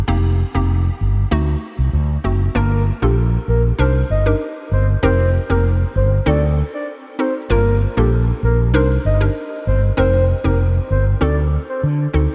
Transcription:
0.08 fretless electric bass F1, synth pluck A#3 C4 D#4 G4
0.55 fretless electric bass F1, synth pluck A#3 C4 D#4 G4
1.01 fretless electric bass G1
1.31 fretless electric bass D2, synth pluck A3 C4 D#4 F#4
1.78 fretless electric bass C2
1.93 fretless electric bass D2
2.24 fretless electric bass F#1, synth pluck A3 C4 D#4 F#4
2.55 fretless electric bass G1, synth pluck A#3 D4 F4 A#4, soft synth lead A#4
3.02 fretless electric bass A#1, synth pluck A#3 D4 F4 A4, soft synth lead G4
3.48 fretless electric bass A#1, soft synth lead A#4
3.79 fretless electric bass C2, synth pluck D4 D#4 G4 A#4, soft synth lead C5
4.10 fretless electric bass G1, soft synth lead D#5
4.26 synth pluck D4 D#4 G4 A#4
4.71 fretless electric bass G1, soft synth lead C5
5.03 fretless electric bass F1, synth pluck C4 D#4 G4 A#4, soft synth lead C5
5.50 fretless electric bass F1, synth pluck C4 D#4 G4 A#4, soft synth lead A#4
5.95 fretless electric bass G1, soft synth lead C5
6.26 fretless electric bass D2, synth pluck C4 D#4 F#4 A4, soft synth lead D5
6.74 soft synth lead D5
7.19 synth pluck C4 D#4 F#4 A4, soft synth lead C5
7.50 fretless electric bass G1, synth pluck A#3 D4 F4 A#4, soft synth lead A#4
7.97 fretless electric bass A#1, synth pluck A#3 D4 F4 A4, soft synth lead G4
8.43 fretless electric bass A#1, soft synth lead A#4
8.74 fretless electric bass C2, synth pluck D4 D#4 G4 A#4, soft synth lead C5
9.05 fretless electric bass G1, soft synth lead D#5
9.21 synth pluck D4 D#4 G4 A#4
9.67 fretless electric bass G1, soft synth lead C5
9.97 fretless electric bass F1, synth pluck C4 D#4 G4 A#4, soft synth lead C5
10.44 fretless electric bass F1, synth pluck C4 D#4 G4 A#4, soft synth lead A#4
10.90 fretless electric bass G1, soft synth lead C5
11.21 fretless electric bass D2, synth pluck C4 D#4 F#4 A4, soft synth lead D5
11.69 soft synth lead C5
11.83 fretless electric bass D3
12.13 fretless electric bass D2, synth pluck C4 D#4 F#4 A4

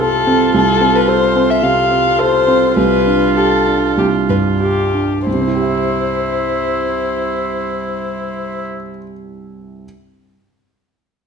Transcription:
Already playing: grand piano C2 C3 C4, viola F4
0.00 grand piano A4, violin A4
0.27 grand piano C4
0.54 grand piano C2, violin A4
0.81 grand piano C4
0.95 violin B4
1.08 grand piano A4, violin C5
1.35 grand piano C4
1.50 violin E5
1.63 grand piano C3, violin F5
1.90 grand piano C4
2.18 grand piano A4, violin C5
2.47 grand piano C4
2.77 grand piano C2, viola F4, violin B4
3.07 grand piano D4
3.36 grand piano G4, violin A4
3.66 grand piano D4
3.97 grand piano C2, violin G4
4.29 grand piano G2, violin B4
4.61 grand piano G4, violin G4
4.94 grand piano D4
5.26 grand piano C2, viola E4, violin C5
5.33 grand piano C3
5.41 grand piano C4
5.48 grand piano E4
5.55 grand piano G4
5.62 grand piano E5

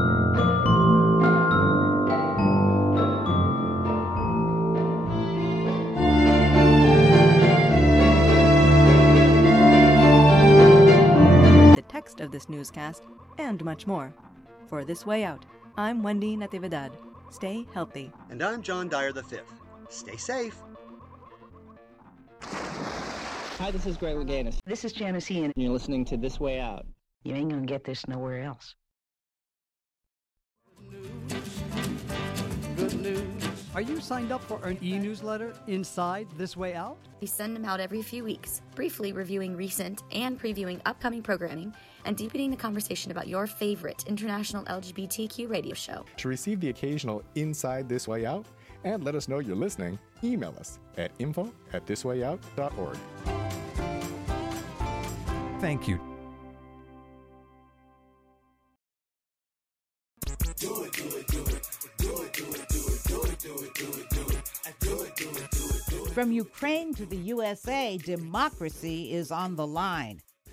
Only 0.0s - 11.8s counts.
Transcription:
Already playing: tuba F1, double bass section F1, cello section F2, harp A#2 F3 F4, glockenspiel E6
0.08 harp A#3
0.37 harp F3, viola section A#3, violin section F4 D5, glockenspiel D6
0.65 tuba A1, double bass section A1, harp A2, cello section A2, glockenspiel C6
0.94 harp C4
1.23 viola section C4, harp F4 A4, violin section F4 F5, glockenspiel F6
1.51 double bass section G1, tuba G1, harp G2, cello section G2, glockenspiel E6
1.81 harp A#3
2.10 viola section A#3, harp E4 A#4, violin section G4 E5, glockenspiel G5
2.39 double bass section G1, tuba G1, cello section G2, harp G2, glockenspiel A5
2.68 harp C#4
2.96 viola section A3, violin section E4 C#5, harp E4 A4, glockenspiel E6
3.26 double bass section F1, tuba F1, harp F2, cello section F2, glockenspiel D6
3.57 harp D4
3.86 viola section A3, harp F4 A4, violin section F4 D5, glockenspiel A#5
4.17 double bass section A1, tuba A1, harp A2, cello section A2, glockenspiel A5
4.47 harp D4
4.77 viola section A3, violin section F4 D5, harp F4 A4
5.06 double bass section A1, tuba A1, cello section A2, harp A2, violin section E4
5.37 harp C#4, violin section F4
5.67 viola section A3, harp E4 A4, violin section G4 C#5
5.96 double bass section D2, cello section D2, tuba D2, harp D3, clarinet D4, french horn section F4, violin section F5, flute F5
6.11 harp A3
6.25 viola section A3 F4, harp D4, violin section D5
6.40 harp F4
6.54 viola section A3 F4, harp A4, french horn section A4, violin section D5 A5, flute A5
6.69 harp D5
6.83 tuba A1, double bass section A1, cello section A2, clarinet A#3, french horn section G4, harp F5, violin section G5, flute G5
6.98 harp A5
7.12 viola section A3 F4, violin section D5, harp F5
7.27 harp D5
7.41 viola section A3 F4, french horn section F4, harp A4, violin section D5 F5, flute F5
7.56 harp D4
7.70 double bass section D2, cello section D2, tuba D2, harp D3, clarinet A3, french horn section E4, flute E5, violin section E5
7.85 harp A3
7.99 clarinet G3, viola section A3 G4, harp C#4, violin section C#5
8.14 harp G4
8.28 clarinet A3, viola section A3 G4, harp A4, violin section C#5
8.42 harp C#5
8.56 double bass section D2, cello section D2, tuba D2, harp G5
8.70 harp A5
8.85 viola section A3 G4, violin section C#5, harp G5
8.99 harp C#5
9.14 viola section A3 G4, harp A4, violin section C#5
9.29 harp C#4
9.43 double bass section D2, tuba D2, cello section D2, harp D3, clarinet A3, french horn section F4, flute F5, violin section F5
9.57 harp A3
9.73 viola section A3 F4, violin section D5
9.86 harp F4
10.00 viola section A3 F4, harp A4, french horn section A4, violin section D5 A5, flute A5
10.14 harp D5
10.29 tuba A1, double bass section A1, cello section A2, clarinet G3, french horn section G4, harp F5, flute G5, violin section G5
10.43 harp A5
10.57 viola section A3 F4, violin section D5, harp F5
10.72 harp D5
10.87 viola section A3 F4, french horn section F4, harp A4, violin section D5 F5, flute F5
11.01 harp D4
11.14 tuba F1, double bass section F1, harp F2, cello section F2, clarinet A3, french horn section D4, flute D5, violin section D5
11.29 harp F3
11.43 viola section A3 F4, clarinet A#3, harp D4, violin section D5
11.59 harp F4

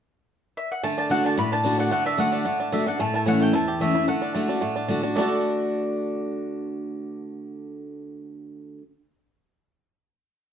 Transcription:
0.57 mandolin E5
0.72 mandolin F#5
0.83 steel-string acoustic guitar D3, five-string banjo A3, mandolin A5
0.98 five-string banjo D4, mandolin A5
1.10 steel-string acoustic guitar D3 A3 D4 F#4, five-string banjo A3, mandolin F#5
1.25 five-string banjo D4, mandolin A5
1.37 steel-string acoustic guitar A2, five-string banjo A3, mandolin B5
1.52 five-string banjo D4, mandolin A5
1.64 steel-string acoustic guitar D3 A3 D4 F#4, five-string banjo D4
1.79 five-string banjo D4, mandolin F#5
1.91 steel-string acoustic guitar D3, five-string banjo A3, mandolin F#5
2.06 five-string banjo D4, mandolin E5
2.17 steel-string acoustic guitar D3 A3 D4 F#4, five-string banjo A3, mandolin F#5
2.32 five-string banjo D4
2.45 steel-string acoustic guitar A2, five-string banjo A3
2.60 five-string banjo D4
2.72 steel-string acoustic guitar D3 A3 D4 F#4, five-string banjo D4, mandolin E5
2.86 five-string banjo D4, steel-string acoustic guitar D4 F#4, mandolin F#5
2.99 steel-string acoustic guitar A2, five-string banjo A3, mandolin A5
3.14 five-string banjo E4, mandolin A5
3.26 steel-string acoustic guitar E3 A3 C#4 E4, five-string banjo C#4, mandolin F#5
3.40 five-string banjo A3, mandolin G5
3.53 steel-string acoustic guitar E2, five-string banjo E4, mandolin A5
3.68 five-string banjo G4
3.80 steel-string acoustic guitar E3 A3 C#4 E4, five-string banjo A3, mandolin E5
3.94 steel-string acoustic guitar C#4 E4, five-string banjo E4
4.08 steel-string acoustic guitar D3, five-string banjo A3, mandolin F#5
4.22 five-string banjo D4
4.34 steel-string acoustic guitar D3 A3 D4 F#4, five-string banjo A3
4.48 five-string banjo D4, steel-string acoustic guitar D4 F#4
4.61 steel-string acoustic guitar A2, five-string banjo A3
4.76 five-string banjo D4
4.88 steel-string acoustic guitar D3 A3 D4 F#4, five-string banjo D4
5.03 five-string banjo D4, steel-string acoustic guitar D4 F#4
5.15 steel-string acoustic guitar D3 A3 D4 F#4, five-string banjo A3 D4, mandolin D5
5.20 five-string banjo F#4 A4

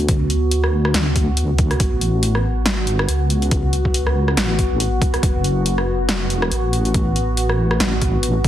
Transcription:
Already playing: wobble bass D2, ambient pad B3 F#4
0.08 kick, closed hi-hat
0.30 closed hi-hat
0.51 closed hi-hat
0.64 cross-stick
0.85 cross-stick
0.94 wobble bass D2, snare, closed hi-hat
1.16 kick, closed hi-hat
1.37 closed hi-hat
1.58 kick, closed hi-hat
1.71 cross-stick, closed hi-hat
1.80 wobble bass A1, kick, closed hi-hat
2.01 closed hi-hat
2.23 closed hi-hat
2.35 cross-stick
2.66 snare, closed hi-hat
2.70 wobble bass G#1
2.87 closed hi-hat
2.95 wobble bass G1
2.99 cross-stick
3.08 wobble bass C#2, closed hi-hat
3.30 closed hi-hat
3.42 closed hi-hat
3.51 kick, closed hi-hat
3.73 closed hi-hat
3.85 kick
3.94 closed hi-hat
4.07 cross-stick
4.28 cross-stick
4.37 wobble bass A1, snare, closed hi-hat
4.59 kick, closed hi-hat
4.80 closed hi-hat
5.02 kick, closed hi-hat
5.14 cross-stick, closed hi-hat
5.23 wobble bass F#1, kick, closed hi-hat
5.44 closed hi-hat
5.66 closed hi-hat
5.78 cross-stick
6.09 wobble bass F1, snare, closed hi-hat
6.30 closed hi-hat
6.38 wobble bass E1
6.42 cross-stick
6.51 wobble bass A1, closed hi-hat
6.73 closed hi-hat
6.85 closed hi-hat
6.94 kick, closed hi-hat
7.16 closed hi-hat
7.37 closed hi-hat
7.49 cross-stick
7.71 cross-stick
7.80 wobble bass A1, snare, closed hi-hat
8.02 kick, closed hi-hat
8.23 closed hi-hat
8.44 kick, closed hi-hat

